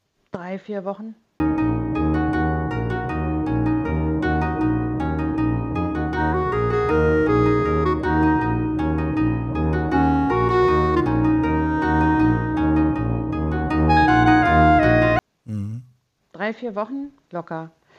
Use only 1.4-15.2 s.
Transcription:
Already playing: C#4 F#4 A#4
1.40 D#4
1.57 A#1 D#4
1.95 D#2 G#4
2.14 F#4
2.33 D#2 F#4
2.71 A#1 A#4
2.90 F#4
3.09 D#2 D#4
3.46 A#1 C#4
3.66 D#4
3.84 D#2 A#4
4.22 D#2 F#4
4.41 D#4
4.60 A#1 D#4
4.99 D#2 C#4
5.19 D#4
5.37 A#1 D#4
5.75 F2 G#4
5.94 D#2 F#4
6.13 D#2 D#4 F#4
6.34 F#4
6.51 A#1 G#4 A#4
6.70 F#4 G#4
6.88 D#2 D#4 A#4
7.26 A#1 C#4 G#4
7.46 D#4
7.64 D#2 A#4
7.85 F#4
8.03 D#2 D#4 F#4
8.23 D#4
8.41 A#1 D#4
8.78 D#2 C#4
8.98 D#4
9.16 A#1 D#4
9.54 D#2 G#4
9.73 F#4
9.91 D#2 C#4 F#4
10.30 A#1 F#4 A#4
10.49 F#4
10.67 D#2 D#4
10.96 F4
11.05 A#1 C#4 D#4
11.24 D#4
11.42 D#2 A#4
11.82 D#2 F#4
12.01 D#4
12.19 A#1 D#4
12.57 D#2 C#4
12.76 D#4
12.95 A#1 D#4
13.32 D#2 G#4
13.51 F#4
13.70 D#2 D#4
13.89 G#5
13.97 G#6
14.08 A#1 F4 F#5
14.25 D#4 F#5
14.43 D#2 F4 F5
14.80 A#1 F#4 D#5
15.02 F4

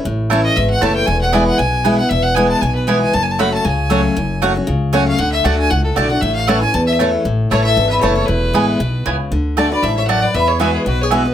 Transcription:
0.05 A1 A2
0.30 E3 A3 C#4 E4 C#5 A5
0.44 D#5
0.56 G#1 E2 E5
0.70 F#5
0.81 F#1 E3 A3 C#4 E4 C#5 A5
0.96 G5
1.06 E1 E2 G#5
1.21 F#5
1.32 E3 G#3 B3 E4 B4 D5 G#5
1.47 F#5
1.58 B1 B2 G#5
1.84 E3 G#3 B3 E4 B4 G#5
1.98 B3 F#5
2.09 E1 E2 E5
2.23 F#5
2.35 E3 G#3 B3 E4 B4 G#5
2.49 A5
2.61 B1 B2 G#5
2.75 B4
2.87 E3 G#3 B3 E4 B4 E5 G#5
3.01 G#5
3.13 F#1 F#2 A5
3.23 G#5
3.31 A5
3.39 F#3 A3 C#4 F#4 C#5 F#5 B5
3.54 A5
3.65 C#2 C#3 G#5
3.90 F#3 A3 C#4 F#4 C#5 F#5
4.17 F#1 F#2
4.42 F#3 A3 C#4 F#4 C#5 F#5
4.56 C#4 F#4
4.67 C#2 C#3
4.93 F#3 A3 C#4 F#4 C#5 F#5 G#5
5.08 F5
5.18 D2 D3 F#5
5.32 E5
5.44 D2 D3 A3 D4 F#4 D5 F#5 A5
5.58 G#5
5.70 C#2 A2 F#5
5.84 A4
5.96 B1 D3 A3 D4 F#4 D5 A5
6.10 D4 F#4 F#5
6.21 A1 A2 E5
6.35 F5
6.47 E3 A3 C#4 E4 C#5 F#5 A5
6.61 C#4 E4 G#5
6.74 E2 A5
6.87 E5
6.99 E3 A3 C#4 E4 C#5 A5
7.25 A1 A2
7.51 A1 E3 A3 C#4 E4 A4 C#5 A5
7.64 A4 E5
7.77 G#1 E2
7.89 B4 E5
8.01 F#1 E3 A3 C#4 E4 A4 C#5 A5
8.15 A4 C#5
8.26 E1 E2 E4 B4
8.54 A1 E3 G#3 B3 E4 B4 G#5
8.80 B1 B2
9.06 C#2 C#3 B3 E4 B4 G#5
9.31 D2 D3
9.57 D3 A3 D4 F#4 A4 D5 A5
9.71 D4 F#4 B4 D5
9.82 A1 G#2 A4 E5
9.97 C#5 E5
10.07 F#2 A3 F#4 D5 F#5 A5
10.22 B4 D5
10.34 E2 B4 E5
10.48 G#4 C#5
10.60 E3 G#3 B3 F#4 B4 E5 G#5
10.75 E4 G#4
10.86 B1 B2 F#4 B4
11.01 G#4 C#5
11.10 E3 G#3 B3 F#4 B4 E5 G#5
11.25 B3 F#4

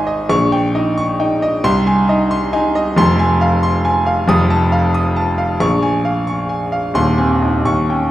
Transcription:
Already playing: G#1 D#4 D#5 G#5 C6
0.07 D#5
0.29 A#1 C#6
0.52 G5
0.75 D#4 D#5
0.98 C#6
1.20 D#4 G5
1.42 D#5
1.64 C2 C6
1.87 G#5
2.09 D#4 D#5
2.31 C6
2.53 D#4 G#5
2.75 D#5
2.96 F1 F2 C6
3.19 G#5
3.41 F5
3.63 C6
3.85 G#5
4.06 F5
4.28 F1 F2 D#6
4.50 A5
4.72 F5
4.94 D#6
5.16 A5
5.38 F5
5.60 A#1 C#6
5.83 G#5
6.05 F5
6.27 C#6
6.49 G#5
6.72 F5
6.94 D#1 D#2 C6
7.18 C4 G#5
7.42 D#4 D#5
7.65 D#2 C#6
7.90 C#4 G5

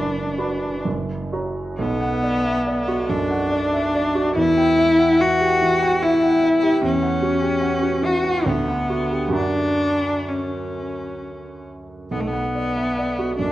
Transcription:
Already playing: F#1 F#2 D4 F#4 B4 B5
0.38 F#4 B4 B5
0.85 F#1 F#2
1.33 F#4 C#5 A#5
1.78 B1 B3
2.01 F#5
2.23 D5
2.44 E5
2.67 D5
2.88 F#4
3.09 F#2 D4
3.30 F#5
3.52 D5
3.73 E5
3.95 D5
4.15 F#4
4.36 E2 E4
4.58 G5
4.79 E5
4.99 F#5
5.19 F#4 E5
5.41 G4
5.62 E3
5.82 G5
6.02 E4 E5
6.23 F#5
6.44 E5
6.63 G4
6.83 E2 C#4
7.03 F#5
7.22 F#4
7.42 G4
7.62 F#5
7.82 F#4
8.02 E3 F#4
8.24 F#5
8.46 D2 B3
8.68 F#5
8.90 F#4
9.11 G4
9.29 F#2 F#4 F#5 A#5
9.35 D4
10.28 C#4
12.11 B1 B3
12.20 A3
12.27 B3
12.33 F#5
12.55 D5
12.76 E5
12.98 D5
13.19 F#4
13.38 F#2 D4

